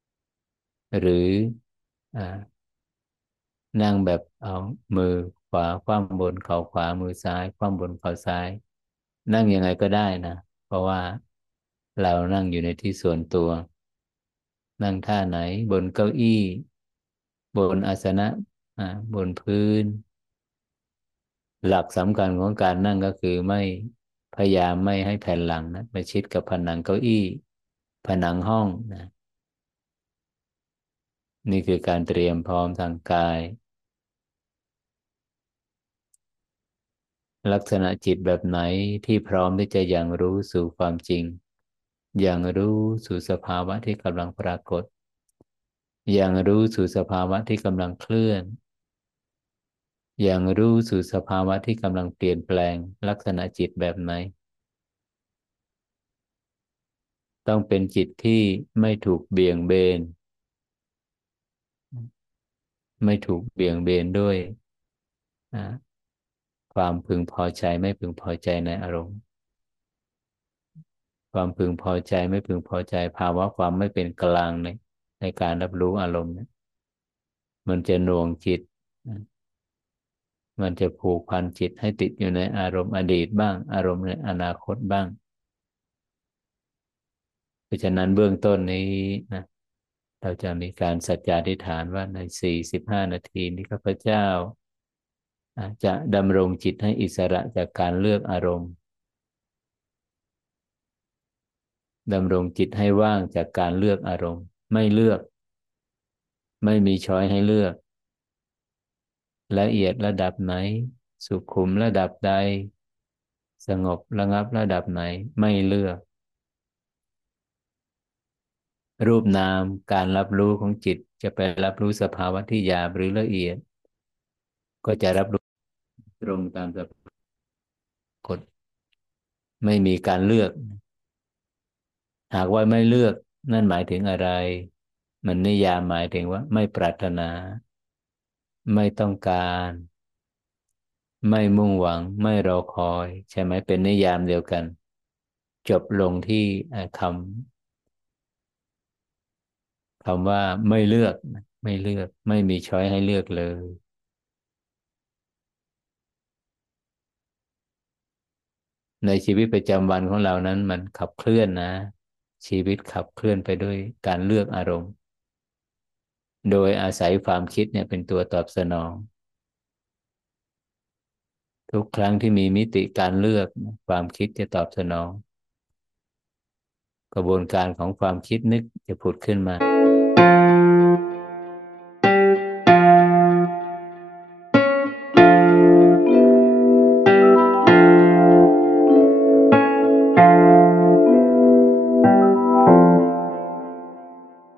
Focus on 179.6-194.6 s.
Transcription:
Already playing: C#4 E4 A4 C#5 E5
180.17 F3 F4
182.03 G3 G4
182.67 F3 F4
184.54 C#4 C#5
185.14 F3 D4 F4 A4 C5
185.18 E5
186.07 B3 E4
186.11 G4 B4
186.15 E5
187.06 G3 G4
187.22 E6
187.35 B5
187.54 G5
187.62 D4 F4
187.66 F3 F4 A4 C5
187.71 E5
188.87 C#4 E4
188.91 A4 B4
188.95 E5
189.00 C#5
189.52 C#4 C#5
190.14 F3 D4 F4 A4 C5
190.18 E5
191.06 B3 E4
191.10 G4 B4
191.15 E5
192.04 G3 G4
192.22 E6
192.36 B5
192.54 G5
192.66 F3 C4 E4 F4 A4 D5

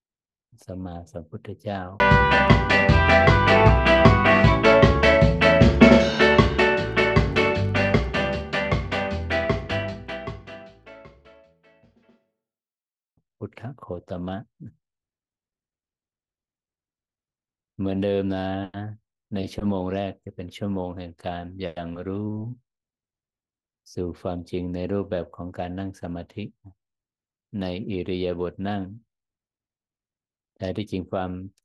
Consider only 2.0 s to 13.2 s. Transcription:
Already playing: B1 G4 B4
2.11 C#2, kick, closed hi-hat
2.31 G3 B3 D4 G4 B4 D5, closed hi-hat
2.50 F#1, muted clean electric guitar stroke, kick, cross-stick, closed hi-hat
2.70 G3 B3 D4 G4 B4 D5, closed hi-hat
2.89 E1 E4 G4, kick, closed hi-hat
3.08 G3 B3 E4 G4 B4 E5, closed hi-hat
3.27 G1 G4 B4, kick, cross-stick, closed hi-hat
3.47 G3 B3 E4 F#4 G4 A4 B4 E5, closed hi-hat
3.66 B1 E4 G4, kick, closed hi-hat
3.85 G3 B3 E4 G4 B4 E5, closed hi-hat
4.05 G1 B3 F#4, kick, cross-stick, closed hi-hat
4.25 G3 B3 D4 E4 F#4 G4 B4 E5, open hi-hat
4.44 A1 C#4 E4, kick, closed hi-hat
4.63 A3 C#4 E4 A4 C#5 E5, closed hi-hat
4.82 C#2, kick, cross-stick, closed hi-hat
5.02 D2 A3 C#4 E4 A4 C#5 E5, closed hi-hat
5.21 E2, kick, closed hi-hat
5.41 A3 C#4 E4 A4 C#5 E5, closed hi-hat
5.60 C#2, muted clean electric guitar stroke, kick, snare
5.81 A3 C#4 E4 A4 C#5 E5, snare
5.91 snare
6.00 D2, crash
6.19 A3 D4 F#4 A4 D5, closed hi-hat
6.38 C#2 A4 D5, kick, cross-stick, closed hi-hat
6.58 B1 A3 D4 F#4 A4 D5, closed hi-hat
6.76 A1, muted clean electric guitar stroke, closed hi-hat
6.97 A3 D4 F#4 A4 D5, closed hi-hat
7.16 F#1, kick, cross-stick, closed hi-hat
7.36 A3 D4 F#4 A4 D5, closed hi-hat
7.55 G1, closed hi-hat
7.75 G3 B3 D4 G4 B4 D5, closed hi-hat
7.94 B1 B4 D5, kick, cross-stick, closed hi-hat
8.14 C#2 G3 B3 D4 G4 B4 D5, closed hi-hat
8.32 D2, muted clean electric guitar stroke, closed hi-hat
8.53 G3 B3 D4 G4 B4 D5, closed hi-hat
8.72 F#1, kick, cross-stick, closed hi-hat
8.92 G3 B3 D4 G4 B4 D5, closed hi-hat
9.11 E1, closed hi-hat
9.30 G3 B3 E4 G4 B4 E5, closed hi-hat
9.49 F#1 B4 E5, kick, cross-stick, closed hi-hat
9.69 G1 G3 B3 E4 G4 B4 E5, closed hi-hat
9.88 B1, muted clean electric guitar stroke, closed hi-hat
10.08 G3 B3 E4 G4 B4 E5, closed hi-hat
10.27 G1, kick, cross-stick, closed hi-hat
10.47 G3 B3 E4 G4 B4 E5, closed hi-hat
10.66 A1, closed hi-hat
10.86 A3 C#4 E4 A4 C#5 E5, closed hi-hat
11.05 C#2 C#5 E5, kick, cross-stick, closed hi-hat
11.24 D2 A3 C#4 E4 A4 C#5 E5, closed hi-hat
11.44 E2, muted clean electric guitar stroke, closed hi-hat
11.63 A3 C#4 E4 A4 C#5 E5, closed hi-hat
11.83 G1, kick, snare
11.96 snare
12.02 A3 C#4 E4 A4 C#5 E5
12.09 snare

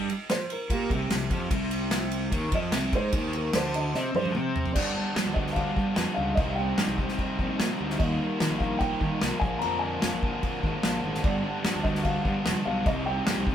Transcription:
Already playing: D#5
0.10 ride
0.30 C5, snare, ride
0.50 A#4, ride
0.70 A#2 A#3 G4, kick, ride
0.90 C2 C3 G4, kick, ride
1.10 C2 C3, snare, ride
1.30 F2 F3, kick, ride
1.50 C2 C3, kick, ride
1.71 ride
1.91 snare, ride
2.11 ride
2.31 D#2 D#3, kick, ride
2.52 F2 F3 D#5, kick, ride
2.72 C2 C3, snare, ride
2.93 G#2 G#3 C5, kick, ride
3.13 D#2 D#3, kick, ride
3.33 A#4, ride
3.53 D2 D3 C5, snare, ride
3.74 D#5, ride
3.94 C3 C4 D#5, snare
4.15 G2 G3 C5, high tom
4.25 high tom
4.35 C3 C4, mid tom
4.56 floor tom
4.66 floor tom
4.72 G2 D3 G3 D5, kick, crash
4.77 B3 D4
4.95 G2 D3 G3 B3 D4
5.15 G2 D3 G3 B3 D4, snare, crash
5.26 D2
5.34 G2 D3 G3 B3 D4 D#5, kick
5.47 snare
5.53 G2 D3 G3 B3 D4 F5, kick, crash
5.76 G2 D3 G3 B3 D4, kick
5.96 F2 G2 D3 G3 B3 D4, snare, crash
6.14 C#2 G2 D3 G3 B3 D4 F5
6.35 C2 C3 G3 C4 D#4 D#5, kick, crash
6.50 F5
6.55 C3 G3 C4 D#4 G5
6.78 G2 C3 G3 C4 D#4, snare, crash
6.88 C2
6.98 C3 G3 C4 D#4, kick
7.08 snare
7.19 C3 G3 C4 D#4, kick, crash
7.39 A#1 C3 G3 C4 D#4, kick
7.59 A#2 C3 G3 C4 D#4, snare, crash
7.80 D2 C3 G3 C4 D#4
7.90 snare
7.98 D#2 D#3 G3 A#3 D#4 D#5, kick, crash
8.20 D#3 G3 A#3 D#4
8.40 D#3 G3 A#3 D#4, snare, crash
8.51 A#1
8.58 D#3 G3 A#3 D#4 F5, kick
8.79 D#3 G3 A#3 D#4 G5, kick, crash
9.01 D#3 G3 A#3 D#4, kick
9.21 C2 D#3 G3 A#3 D#4, snare, crash
9.40 A#1 A#2 D3 F3 A#3 D4 G#5, kick
9.59 A#2 D3 F3 A#3 D4 A#5, crash
9.63 F2
9.79 A#2 D3 F3 A#3 D4 G#5
10.01 F2 A#2 D3 F3 A#3 D4, snare, crash
10.13 A#1
10.21 A#2 D3 F3 A#3 D4, kick
10.42 A#2 D3 F3 A#3 D4, kick, crash
10.62 G#1 A#2 D3 F3 A#3 D4, kick
10.83 A#1 A#2 D3 F3 A#3 D4, snare, crash
11.03 G#1 A#2 D3 F3 A#3 D4
11.14 snare
11.23 G1 G2 D3 G3 B3 D4 D5, kick, crash
11.43 G2 D3 G3 B3 D4
11.63 G2 D3 G3 B3 D4, snare, crash
11.75 D2
11.83 G2 D3 G3 B3 D4 D#5, kick
11.95 snare
12.03 G2 D3 G3 B3 D4 F5, kick, crash
12.24 G2 D3 G3 B3 D4, kick
12.44 F1 G2 D3 G3 B3 D4, snare, crash
12.65 B1 G2 D3 G3 B3 D4 F5
12.85 C2 C3 G3 C4 D#4 D#5, kick, crash
13.06 C3 G3 C4 D#4 G5
13.25 G2 C3 G3 C4 D#4, snare, crash
13.37 C2
13.47 C3 G3 C4 D#4, kick

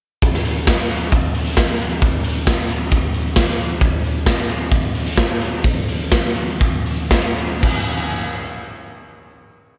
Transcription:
0.22 kick, closed hi-hat
0.34 snare
0.45 closed hi-hat
0.67 kick, snare, closed hi-hat
0.90 closed hi-hat
1.12 kick, closed hi-hat
1.35 closed hi-hat
1.46 closed hi-hat
1.57 kick, snare, closed hi-hat
1.79 closed hi-hat
2.02 kick, closed hi-hat
2.24 closed hi-hat
2.47 kick, snare, closed hi-hat
2.69 closed hi-hat
2.91 kick, closed hi-hat
3.14 closed hi-hat
3.36 kick, snare, closed hi-hat
3.59 closed hi-hat
3.81 kick, closed hi-hat
4.04 closed hi-hat
4.26 kick, snare, closed hi-hat
4.49 closed hi-hat
4.72 kick, closed hi-hat
4.95 closed hi-hat
5.06 closed hi-hat
5.17 kick, snare, closed hi-hat
5.41 closed hi-hat
5.64 kick, closed hi-hat
5.88 closed hi-hat
6.12 kick, snare, closed hi-hat
6.36 closed hi-hat
6.61 kick, closed hi-hat
6.86 closed hi-hat
7.11 kick, snare, closed hi-hat
7.37 closed hi-hat
7.63 kick, crash

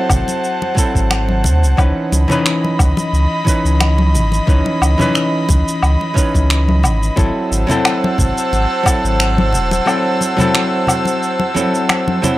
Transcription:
Already playing: F#3 C4 E4 A4 C5 F#5 A5
0.10 G#1, kick, low conga, low woodblock, shaker
0.28 muted conga, shaker
0.44 shaker
0.62 muted conga
0.75 F#3 C4 E4, kick, shaker
0.79 A4
0.95 G#1, kick, shaker
1.10 finger snap, muted conga, low woodblock, shaker
1.29 high conga
1.44 D#2, muted conga, low conga, shaker
1.63 C2, shaker
1.77 C#2 E3 C#4 D#4 B4 D#5 B5, kick, muted conga, low woodblock, shaker
2.12 C#2, muted conga, shaker
2.28 E3 C#4 D#4, low conga, shaker
2.32 B4
2.46 finger snap, shaker
2.64 muted conga
2.79 C#2, kick, low conga, low woodblock, shaker
2.97 muted conga, shaker
3.13 C#2, shaker
3.45 E3 C#4 D#4, kick, muted conga, shaker
3.49 B4
3.65 C#2, shaker
3.81 finger snap, muted conga, low woodblock, shaker
3.98 high conga
4.14 G#1, low conga, shaker
4.32 muted conga, shaker
4.47 C#2 E3 C#4 D#4 B4, kick, shaker
4.66 muted conga
4.81 C#2, low woodblock, shaker
4.98 E3 C#4 D#4, high conga, low conga, shaker
5.02 B4
5.15 finger snap, muted conga, shaker
5.49 C#2, kick, muted conga, low conga, shaker
5.68 shaker
5.83 C#2, low woodblock, shaker
6.01 muted conga
6.14 E3 C#4 D#4, kick, shaker
6.18 B4
6.34 C#2, kick, muted conga, shaker
6.50 finger snap, shaker
6.68 high conga
6.83 G#1, muted conga, low conga, low woodblock, shaker
7.03 shaker
7.16 G#1 F#3 C4 E4 A4 C5 F#5 A5 E6, kick, muted conga, shaker
7.51 G#1, shaker
7.67 F#3 C4 E4, muted conga, low conga, shaker
7.71 A4
7.85 finger snap, low woodblock, shaker
8.04 muted conga
8.18 G#1, kick, low conga, shaker
8.38 shaker
8.52 G#1, muted conga, shaker
8.83 F#3 C4 E4, kick, muted conga, low woodblock, shaker
8.88 A4
9.04 G#1, shaker
9.20 finger snap, shaker
9.38 muted conga, high conga
9.53 D#1, low conga, shaker
9.71 muted conga, shaker
9.86 F#3 C4 E4 A4, low woodblock, shaker
10.21 muted conga, shaker
10.37 F#3 C4 E4, high conga, low conga, shaker
10.41 A4
10.55 finger snap, muted conga, shaker
10.87 low conga, low woodblock, shaker
11.05 muted conga, shaker
11.23 shaker
11.40 muted conga
11.54 F#3 C4 E4 A4, high conga, shaker
11.75 shaker
11.89 finger snap, muted conga, low woodblock, shaker
12.08 high conga
12.22 F#3 C4 E4 C5, muted conga, low conga, shaker

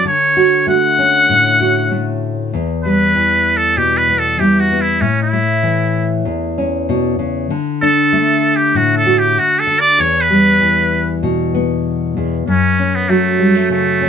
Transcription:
0.05 D3 C#5
0.37 F#4
0.67 A3 F#4 F#5
0.99 C#4
1.29 A2
1.60 F#4
1.91 A3
2.53 E2
2.84 G3 B4
3.15 E3
3.57 A4
3.77 B2 G4
3.97 B4
4.09 B3
4.18 A4
4.39 E3 G3 G4
4.60 F#4
4.72 B3
4.81 E4
5.01 A2 C#4
5.23 E4
5.33 A3
5.63 E3
6.25 E2
6.58 C#4
6.89 B2
7.19 C#3
7.50 D3
7.81 D4 A4
8.13 A3
8.56 G4
8.74 A2 F#4
8.97 A4
9.06 F#4
9.18 G4
9.39 F#4
9.59 A4
9.67 D3
9.80 D5
9.99 E2 C#5
10.21 B4
10.30 G3
10.60 E3
11.23 B2
11.54 B3
12.17 E2
12.47 F#2 C#4
12.79 C#4
12.95 B3
13.09 F#3 A3 F#4
13.40 G3
13.55 A3
13.70 C#3 A3
14.02 C#4

